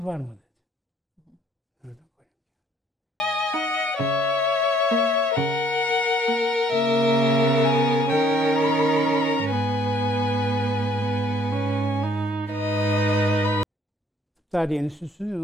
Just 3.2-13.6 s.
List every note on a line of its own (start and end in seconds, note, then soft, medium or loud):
3.20 3.75 F#2 soft
3.20 3.95 D#5 soft
3.20 3.54 G#5 soft
3.53 3.88 D#4 soft
3.53 3.99 F#5 medium
3.98 5.12 C#3 medium
3.98 5.33 C#5 medium
3.98 5.38 E5 medium
4.91 5.25 A#3 soft
5.36 6.49 C#3 medium
5.36 8.07 A#4 medium
5.36 6.71 F#5 medium
6.28 6.62 A#3 soft
6.72 8.13 C#3 medium
6.72 7.45 A#3 soft
6.72 7.65 E5 medium
7.43 8.11 B3 soft
7.64 8.12 G#5 medium
8.10 9.52 D#3 soft
8.10 9.54 C#4 soft
8.10 9.50 A#4 soft
8.10 8.57 G5 soft
8.56 8.65 A#5 soft
8.64 8.73 B5 soft
8.71 8.81 A#5 soft
8.79 8.90 B5 soft
8.88 8.98 A#5 soft
8.96 9.07 B5 soft
9.06 9.16 A#5 soft
9.14 9.23 B5 soft
9.22 9.51 A#5 medium
9.52 12.28 G#2 soft
9.52 10.92 B3 soft
9.52 11.73 B4 soft
9.52 11.99 G#5 soft
11.01 11.53 B3 soft
11.52 12.05 C#4 soft
12.03 12.52 D#4 soft
12.52 13.63 G#2 soft
12.52 13.63 D#4 soft
12.52 13.63 B4 soft
12.52 13.47 D#5 medium
13.45 13.63 B5 medium